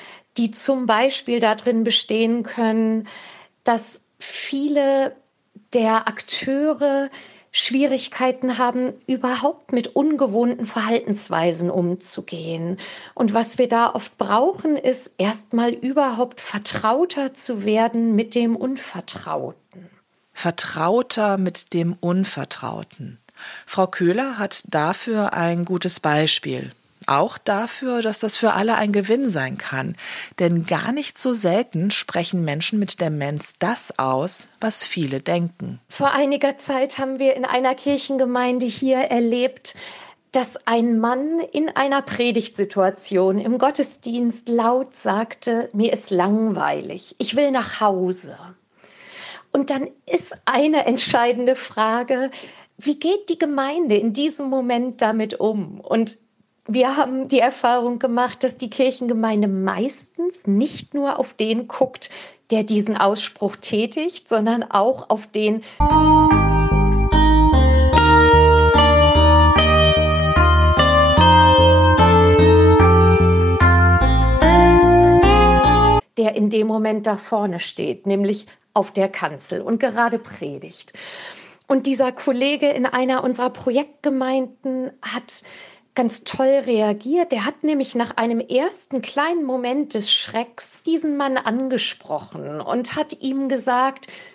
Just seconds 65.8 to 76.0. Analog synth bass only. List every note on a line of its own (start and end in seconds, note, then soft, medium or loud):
65.91 66.26 G#1 medium
66.32 66.67 G#1 medium
66.71 67.07 G#1 loud
67.12 67.48 G#1 medium
67.52 67.88 D2 loud
67.92 68.28 D#2 medium
68.33 68.69 D#2 medium
68.74 69.10 D#2 medium
69.15 69.51 D#2 medium
69.56 69.91 D#2 loud
69.96 70.32 D#2 loud
70.36 70.72 D#2 loud
70.77 71.13 D#2 medium
71.17 71.53 F2 medium
71.58 71.94 F2 medium
71.98 72.34 F2 medium
72.38 72.74 F2 medium
72.80 73.15 F2 loud
73.20 73.56 F2 loud
73.61 73.97 F2 loud
74.01 74.37 A1 loud
74.42 74.77 A#1 loud
74.83 75.18 A#1 loud
75.23 75.59 A#1 medium
75.64 76.00 A#1 medium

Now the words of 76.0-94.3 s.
der in dem Moment da vorne steht, nämlich auf der Kanzel und gerade predigt. Und dieser Kollege in einer unserer Projektgemeinden hat ganz toll reagiert. Der hat nämlich nach einem ersten kleinen Moment des Schrecks diesen Mann angesprochen und hat ihm gesagt,